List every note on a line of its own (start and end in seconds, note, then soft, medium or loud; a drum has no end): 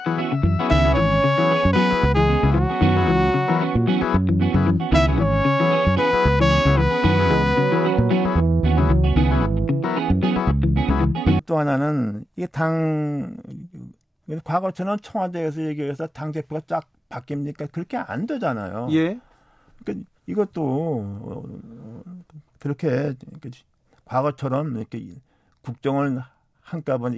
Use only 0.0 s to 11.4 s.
0.00 0.16 F#5 medium
0.06 0.24 E3 medium
0.06 0.21 F#3 medium
0.06 0.21 B3 medium
0.06 0.21 E4 medium
0.06 0.20 G#4 medium
0.17 0.32 E3 medium
0.17 0.32 B3 medium
0.17 0.33 C#4 medium
0.17 0.33 F#4 medium
0.17 0.67 E5 medium
0.32 0.40 C#3 medium
0.32 muted clean electric guitar stroke soft
0.43 0.55 F#2 medium
0.43 0.61 E3 medium
0.43 muted clean electric guitar stroke soft
0.59 0.71 F#3 medium
0.59 0.71 B3 medium
0.59 0.69 B3 soft
0.59 0.70 C#4 medium
0.59 0.71 E4 medium
0.59 0.71 F#4 medium
0.59 0.71 G#4 loud
0.70 0.98 C#2 medium
0.70 0.88 D#3 loud
0.70 0.85 E3 medium
0.70 0.85 B3 medium
0.70 0.85 C#4 medium
0.70 0.95 E4 loud
0.70 0.85 G#4 medium
0.70 0.94 E5 loud
0.85 1.00 F#3 medium
0.85 1.00 B3 medium
0.85 0.96 B3 soft
0.85 0.97 C#4 soft
0.85 1.00 E4 medium
0.85 1.00 G#4 medium
0.85 0.96 G#4 soft
0.94 1.18 G#1 medium
0.94 1.15 E3 medium
0.94 1.72 C#4 medium
0.94 1.71 C#5 loud
0.94 muted clean electric guitar stroke soft
1.12 muted clean electric guitar stroke soft
1.23 1.33 C#3 medium
1.23 muted clean electric guitar stroke soft
1.38 1.56 E3 medium
1.38 1.53 F#3 medium
1.38 1.53 B3 medium
1.38 1.53 E4 medium
1.38 1.53 G#4 medium
1.50 1.65 E3 medium
1.50 1.64 B3 medium
1.50 1.64 C#4 medium
1.50 1.63 G#4 medium
1.64 1.74 F#2 medium
1.64 muted clean electric guitar stroke soft
1.73 1.90 E3 medium
1.73 1.93 F#3 medium
1.73 2.12 B3 medium
1.73 1.91 B3 medium
1.73 1.91 C#4 medium
1.73 1.90 G#4 medium
1.73 2.13 B4 loud
1.90 2.05 F#3 medium
1.90 2.05 B3 medium
1.90 2.05 E4 medium
1.90 2.05 G#4 medium
1.90 muted clean electric guitar stroke soft
1.90 muted fingered electric bass stroke soft
2.03 2.35 C#2 loud
2.03 muted clean electric guitar stroke soft
2.15 2.34 E3 medium
2.15 2.52 G#3 medium
2.15 2.52 G#4 medium
2.28 2.43 B3 medium
2.28 2.42 C#4 medium
2.28 2.42 G#4 medium
2.43 2.64 C#2 medium
2.43 2.51 C#3 medium
2.43 2.58 F#3 medium
2.43 2.58 B3 medium
2.43 2.58 E4 medium
2.43 2.58 G#4 medium
2.43 muted clean electric guitar stroke soft
2.52 2.72 E3 medium
2.52 4.09 F#3 medium
2.52 4.08 F#4 medium
2.52 muted clean electric guitar stroke soft
2.69 2.80 B3 soft
2.69 2.81 C#4 soft
2.69 2.81 G#4 soft
2.81 3.08 F#2 loud
2.81 2.99 D#3 medium
2.81 2.96 E3 medium
2.81 2.96 B3 medium
2.81 2.95 C#4 medium
2.81 2.95 F#4 medium
2.96 3.11 F#3 medium
2.96 3.11 B3 medium
2.96 3.06 C#4 soft
2.96 3.11 E4 medium
2.96 3.07 F#4 medium
2.96 3.11 G#4 medium
3.07 3.29 C#2 loud
3.07 3.26 E3 medium
3.07 muted clean electric guitar stroke soft
3.23 muted clean electric guitar stroke soft
3.34 3.44 C#3 medium
3.34 muted clean electric guitar stroke medium
3.48 3.67 E3 medium
3.48 3.63 F#3 loud
3.48 3.63 B3 loud
3.48 3.63 E4 loud
3.48 3.63 A#4 loud
3.60 3.75 E3 medium
3.60 3.76 B3 medium
3.60 3.75 C#4 medium
3.60 3.75 F#4 medium
3.75 3.85 A#2 medium
3.75 muted clean electric guitar stroke medium
3.87 4.02 E3 medium
3.87 4.05 F#3 medium
3.87 4.01 B3 loud
3.87 4.01 C#4 loud
3.87 4.01 F#4 medium
4.01 4.17 F#3 medium
4.01 4.16 B3 medium
4.01 4.17 E4 medium
4.01 4.16 G#4 loud
4.01 muted fingered electric bass stroke soft
4.01 muted clean electric guitar stroke medium
4.14 4.46 F#2 loud
4.14 muted clean electric guitar stroke soft
4.29 4.46 E3 medium
4.40 4.55 E3 medium
4.40 4.55 B3 medium
4.40 4.54 C#4 medium
4.40 4.54 F#4 medium
4.54 4.75 F#2 loud
4.54 4.63 C#3 medium
4.54 4.70 F#3 medium
4.54 4.70 B3 medium
4.54 4.70 E4 medium
4.54 4.70 G#4 medium
4.54 muted clean electric guitar stroke soft
4.66 4.84 E3 medium
4.66 muted clean electric guitar stroke soft
4.80 4.91 B3 soft
4.80 4.91 C#4 medium
4.80 4.92 F#4 medium
4.91 5.19 C#2 loud
4.91 5.10 D#3 medium
4.91 5.07 E3 medium
4.91 5.05 B3 medium
4.91 5.05 C#4 medium
4.91 5.05 E4 loud
4.91 5.04 G#4 medium
4.91 5.06 E5 loud
5.05 5.23 F#3 medium
5.05 5.17 B3 soft
5.05 5.23 B3 medium
5.05 5.17 C#4 medium
5.05 5.23 E4 medium
5.05 5.18 G#4 medium
5.05 5.23 G#4 medium
5.18 5.40 G#1 loud
5.18 5.36 E3 medium
5.18 5.96 C#4 medium
5.18 5.96 C#5 medium
5.18 muted clean electric guitar stroke soft
5.33 muted clean electric guitar stroke soft
5.45 5.55 C#3 medium
5.45 muted clean electric guitar stroke soft
5.60 5.78 E3 medium
5.60 5.75 F#3 medium
5.60 5.75 B3 medium
5.60 5.75 E4 medium
5.60 5.75 G#4 medium
5.70 5.86 E3 medium
5.70 5.85 B3 medium
5.70 5.85 C#4 medium
5.70 5.84 G#4 medium
5.85 5.96 F#2 medium
5.85 muted clean electric guitar stroke soft
5.96 6.12 E3 medium
5.96 6.36 B3 medium
5.96 6.10 C#4 medium
5.96 6.10 G#4 loud
5.96 6.37 B4 loud
5.96 muted clean electric guitar stroke medium
6.11 6.28 F#3 medium
6.11 6.28 B3 medium
6.11 6.28 E4 medium
6.11 6.28 G#4 medium
6.11 muted clean electric guitar stroke soft
6.11 muted fingered electric bass stroke soft
6.22 6.57 C#2 loud
6.22 muted clean electric guitar stroke soft
6.39 6.58 E3 medium
6.39 6.79 C#4 medium
6.39 6.79 C#5 loud
6.49 6.65 E3 medium
6.49 6.64 B3 medium
6.49 6.64 C#4 medium
6.49 6.64 G#4 medium
6.65 6.86 C#2 loud
6.65 6.74 C#3 medium
6.65 6.81 F#3 medium
6.65 6.81 B3 medium
6.65 6.81 E4 medium
6.65 6.81 G#4 medium
6.65 muted clean electric guitar stroke soft
6.76 6.96 E3 medium
6.76 8.36 B3 medium
6.76 8.36 B4 loud
6.76 muted clean electric guitar stroke soft
6.91 7.03 B3 soft
6.91 7.02 C#4 soft
6.91 7.03 G#4 medium
7.03 7.31 F#2 medium
7.03 7.22 D#3 medium
7.03 7.19 E3 medium
7.03 7.19 B3 medium
7.03 7.18 C#4 medium
7.03 7.17 F#4 medium
7.18 7.34 F#3 medium
7.18 7.34 B3 medium
7.18 7.31 B3 soft
7.18 7.31 C#4 medium
7.18 7.34 E4 medium
7.18 7.31 F#4 soft
7.18 7.34 G#4 medium
7.30 7.52 C#2 loud
7.30 7.49 E3 medium
7.30 7.42 G#3 loud
7.46 muted clean electric guitar stroke medium
7.56 7.67 C#3 medium
7.56 8.32 F#3 loud
7.56 muted clean electric guitar stroke medium
7.72 7.90 E3 medium
7.72 7.87 F#3 loud
7.72 7.87 B3 medium
7.72 7.87 E4 medium
7.72 7.87 G#4 loud
7.84 7.98 E3 medium
7.84 7.98 B3 medium
7.84 7.98 C#4 medium
7.84 7.97 F#4 medium
7.98 8.08 A#2 medium
7.98 muted clean electric guitar stroke soft
8.10 8.25 E3 medium
8.10 8.28 F#3 medium
8.10 8.24 B3 medium
8.10 8.24 C#4 medium
8.10 8.24 F#4 medium
8.25 8.40 F#3 medium
8.25 8.40 B3 medium
8.25 8.40 E4 medium
8.25 8.40 G#4 loud
8.25 muted fingered electric bass stroke soft
8.25 muted clean electric guitar stroke soft
8.35 8.60 E2 medium
8.35 8.78 E3 medium
8.35 muted clean electric guitar stroke soft
8.63 8.87 D#2 medium
8.63 8.78 E3 medium
8.63 8.78 B3 medium
8.63 8.79 C#4 medium
8.63 8.78 F#4 medium
8.77 8.86 C#3 medium
8.77 9.10 F#3 medium
8.77 8.92 F#3 medium
8.77 8.92 B3 medium
8.77 8.93 E4 medium
8.77 8.92 G#4 medium
8.77 muted clean electric guitar stroke soft
8.89 9.13 C#2 medium
8.89 9.08 E3 medium
8.89 muted clean electric guitar stroke soft
9.04 9.15 B3 soft
9.04 9.16 C#4 medium
9.04 9.16 F#4 medium
9.10 9.19 F#3 medium
9.16 9.42 C#2 medium
9.16 9.34 D#3 loud
9.16 9.31 E3 medium
9.16 10.22 E3 medium
9.16 9.30 B3 medium
9.16 9.30 C#4 medium
9.16 9.29 G#4 medium
9.30 9.45 F#3 medium
9.30 9.45 B3 medium
9.30 9.41 B3 medium
9.30 9.42 C#4 soft
9.30 9.46 E4 medium
9.30 9.41 G#4 medium
9.30 9.46 G#4 loud
9.42 9.63 G#1 medium
9.42 muted clean electric guitar stroke medium
9.57 muted clean electric guitar stroke soft
9.69 9.79 C#3 medium
9.69 muted clean electric guitar stroke soft
9.83 9.98 F#3 medium
9.83 9.98 B3 medium
9.83 9.99 E4 medium
9.83 9.98 A#4 loud
9.83 muted clean electric guitar stroke medium
9.96 10.10 E3 medium
9.96 10.10 B3 medium
9.96 10.10 C#4 medium
9.96 10.10 G#4 medium
10.10 10.19 F#2 medium
10.10 muted clean electric guitar stroke soft
10.22 10.36 E3 medium
10.22 10.40 F#3 medium
10.22 10.37 B3 medium
10.22 10.36 C#4 medium
10.22 10.36 G#4 loud
10.36 10.51 F#3 medium
10.36 10.51 B3 medium
10.36 10.51 E4 medium
10.36 10.51 G#4 loud
10.36 muted fingered electric bass stroke soft
10.36 muted clean electric guitar stroke soft
10.47 10.79 C#2 medium
10.47 muted clean electric guitar stroke soft
10.63 10.81 E3 medium
10.76 10.90 E3 medium
10.76 10.89 B3 medium
10.76 10.89 C#4 medium
10.76 10.89 G#4 medium
10.88 11.09 C#2 medium
10.88 10.97 C#3 medium
10.88 11.04 F#3 medium
10.88 11.04 B3 medium
10.88 11.04 E4 medium
10.88 11.04 G#4 medium
10.88 muted clean electric guitar stroke soft
11.01 11.18 E3 medium
11.01 muted clean electric guitar stroke soft
11.15 11.26 B3 soft
11.15 11.26 C#4 medium
11.15 11.27 G#4 medium
11.26 11.39 F#2 loud
11.26 11.39 D#3 medium
11.26 11.39 E3 medium
11.26 11.39 B3 medium
11.26 11.39 C#4 loud
11.26 11.39 F#4 loud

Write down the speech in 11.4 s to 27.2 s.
또 하나는 이게 당, 과거처럼 청와대에서 얘기해서 당 대표가 쫙 바뀝니까? 그렇게 안 되잖아요. 예. 그러니까 이것도, 어, 그렇게, 과거처럼 이렇게 국정을 한꺼번에